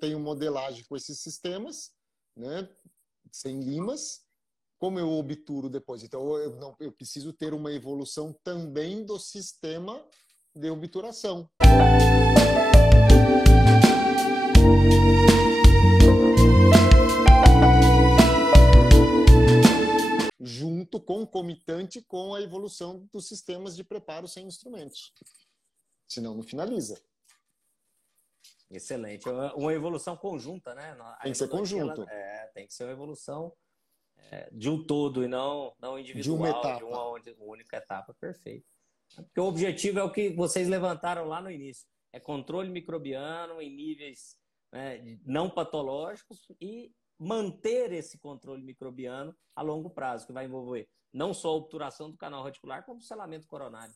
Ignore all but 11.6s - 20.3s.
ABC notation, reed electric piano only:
X:1
M:4/4
L:1/16
Q:1/4=82
K:Amix
V:1 name="Reed electric piano"
[=CDG^AB]4- [CDGAB] z3 [B,CDG=A]4- [B,CDGA] z3 | [^A,DE^A]4- [A,DEA] z3 [A,DEA=c]4- [A,DEAc] z3 | [CDEA]4- [CDEA] z3 [B,DEA]4- [B,DEA] z3 |]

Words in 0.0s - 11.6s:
tenho modelagem com esses sistemas, né, sem limas, como eu obturo depois? Então, eu, não, eu preciso ter uma evolução também do sistema de obturação